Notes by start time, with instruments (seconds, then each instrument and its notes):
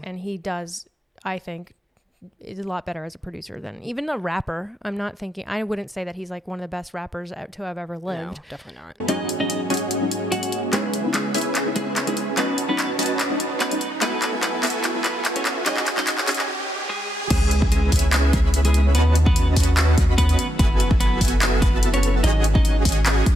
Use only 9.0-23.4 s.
Already playing: riser
9.07 analog synth pad G#2 F#3 C#4, synth pluck F#3 G#3 C#4 D#4, supersaw synth C#4 F#4 G#4 D#5 G#5, clean electric guitar D#4 D#5, closed hi-hat
9.29 closed hi-hat
9.39 synth pluck F#3 G#3 C#4 D#4, clean electric guitar D#4 D#5
9.50 closed hi-hat
9.69 synth pluck F#3 G#3 C#4 D#4, supersaw synth C#4 F#4 G#4 D#5 G#5, closed hi-hat
9.74 closed hi-hat
9.77 closed hi-hat
9.91 closed hi-hat
10.01 synth pluck F#3 G#3 C#4 D#4
10.11 closed hi-hat
10.31 synth pluck F#3 G#3 C#4 F#4, clean electric guitar F#4 F#5, closed hi-hat
10.43 closed hi-hat
10.52 closed hi-hat
10.72 analog synth pad C#3 B3 E4, synth pluck G#3 B3 D#4 E4, clean electric guitar G#3 G#4, supersaw synth C#4 G#4 B4 E5 G#5, clap, closed hi-hat
10.94 closed hi-hat
11.03 synth pluck G#3 B3 D#4 E4
11.14 clean electric guitar G#3 G#4, clap, closed hi-hat
11.34 synth pluck G#3 B3 D#4 E4, supersaw synth C#4 G#4 B4 E5 G#5, open hi-hat
11.38 closed hi-hat
11.41 closed hi-hat
11.55 clap, closed hi-hat
11.65 synth pluck G#3 B3 D#4 E4
11.76 clean electric guitar G#3 G#4, closed hi-hat
11.96 clap, closed hi-hat
12.06 synth pluck G#3 B3 D#4 E4, clean electric guitar G#3 G#4, closed hi-hat
12.17 closed hi-hat
12.36 analog synth pad D#2 A2 C#4 F#4, synth pluck F#3 A3 C#4 D#4, clean electric guitar B3 B4, supersaw synth C#4 F#4 B4 D#5 A5, clap, closed hi-hat
12.58 closed hi-hat
12.68 synth pluck F#3 A3 C#4 D#4, clean electric guitar B3 B4
12.79 clap, closed hi-hat
12.98 synth pluck F#3 A3 C#4 D#4, supersaw synth C#4 F#4 B4 D#5 A5, open hi-hat
13.03 closed hi-hat
13.06 closed hi-hat
13.20 clap, closed hi-hat
13.29 synth pluck F#3 A3 C#4 D#4
13.40 closed hi-hat
13.60 clean electric guitar B3 B4, clap, closed hi-hat
13.70 synth pluck F#3 A3 C#4 D#4, closed hi-hat
13.81 analog synth pad F#2 F#3 A3 B3 E4 G#5, closed hi-hat
14.01 synth pluck G#3 A3 B3 E4, supersaw synth B3 F#4 A4 E5 G#5, clean electric guitar B3 B4, clap, closed hi-hat
14.22 clap, closed hi-hat
14.32 synth pluck G#3 A3 B3 E4
14.42 clean electric guitar B3 B4, clap, closed hi-hat
14.62 synth pluck G#3 A3 B3 E4, supersaw synth B3 F#4 A4 E5 G#5, clap, open hi-hat
14.67 closed hi-hat
14.70 closed hi-hat
14.84 clap, closed hi-hat
14.94 synth pluck G#3 A3 B3 E4
15.04 clean electric guitar B3 B4, clap, closed hi-hat
15.25 clap, closed hi-hat
15.35 synth pluck G#3 A3 B3 E4, clean electric guitar C#4 C#5, closed hi-hat
15.45 clap, closed hi-hat
15.65 analog synth pad G#2 C#4, synth pluck F#3 G#3 C#4 D#4, supersaw synth C#4 F#4 G#4 D#5 G#5, clean electric guitar D#4 D#5, clap, closed hi-hat
15.77 clap
15.87 clap, closed hi-hat
15.96 synth pluck F#3 G#3 C#4 D#4, clean electric guitar D#4 D#5, clap
16.07 clap, closed hi-hat
16.18 clap
16.27 synth pluck F#3 G#3 C#4 D#4, supersaw synth C#4 F#4 G#4 D#5 G#5, clap, open hi-hat
16.31 closed hi-hat
16.34 closed hi-hat
16.39 clap
16.89 clean electric guitar G#3 G#4
17.30 808-style bass C#2, analog synth pad C#3 B3 E4, clean electric guitar G#3 G#4, supersaw synth C#4 G#4 B4 E5 G#5, kick, closed hi-hat, crash
17.51 closed hi-hat
17.62 kick
17.72 clean electric guitar G#3 G#4, closed hi-hat
17.92 808-style bass C#2, supersaw synth C#4 G#4 B4 E5 G#5, kick, closed hi-hat, open hi-hat
17.99 closed hi-hat
18.13 clap, closed hi-hat
18.33 808-style bass C#2, clean electric guitar G#3 G#4, supersaw synth C#4 G#4 B4 E5 B5, kick, closed hi-hat
18.54 closed hi-hat
18.65 clean electric guitar G#3 G#4, closed hi-hat
18.74 closed hi-hat
18.95 808-style bass D#2, analog synth pad D#3 A3 C#4 F#4, clean electric guitar B3 B4, supersaw synth C#4 F#4 B4 D#5 A5, closed hi-hat
19.15 closed hi-hat
19.26 clean electric guitar B3 B4, kick
19.36 closed hi-hat
19.56 808-style bass D#2, supersaw synth C#4 F#4 B4 D#5 A5, kick, closed hi-hat, open hi-hat
19.63 closed hi-hat
19.77 clap, closed hi-hat
19.98 808-style bass D#2, supersaw synth C#4 F#4 B4 D#5 B5, kick, closed hi-hat
20.18 clean electric guitar B3 B4, kick, closed hi-hat
20.29 closed hi-hat
20.39 analog synth pad F#3 E4 A4 B4, closed hi-hat
20.59 808-style bass F#1, supersaw synth B3 F#4 A4 E5 G#5, clean electric guitar B3 B4, kick, closed hi-hat
20.80 closed hi-hat
20.91 kick
21.00 clean electric guitar B3 B4, closed hi-hat
21.21 808-style bass F#1, supersaw synth B3 F#4 A4 E5 G#5, kick, closed hi-hat, open hi-hat
21.28 closed hi-hat
21.42 clap, closed hi-hat
21.62 808-style bass F#1, clean electric guitar B3 B4, supersaw synth B3 F#4 A4 E5 A5, kick, closed hi-hat
21.83 closed hi-hat
21.93 clean electric guitar C#4 C#5, closed hi-hat
22.03 closed hi-hat
22.23 808-style bass G#1, analog synth pad G#3 C#4 F#4, supersaw synth C#4 F#4 G#4 D#5 G#5, clean electric guitar D#4 D#5, closed hi-hat
22.44 closed hi-hat
22.55 clean electric guitar D#4 D#5, kick
22.65 closed hi-hat
22.85 808-style bass G#1, supersaw synth C#4 F#4 G#4 D#5 G#5, kick, closed hi-hat, open hi-hat
22.92 closed hi-hat
23.06 clap, closed hi-hat
23.26 kick, closed hi-hat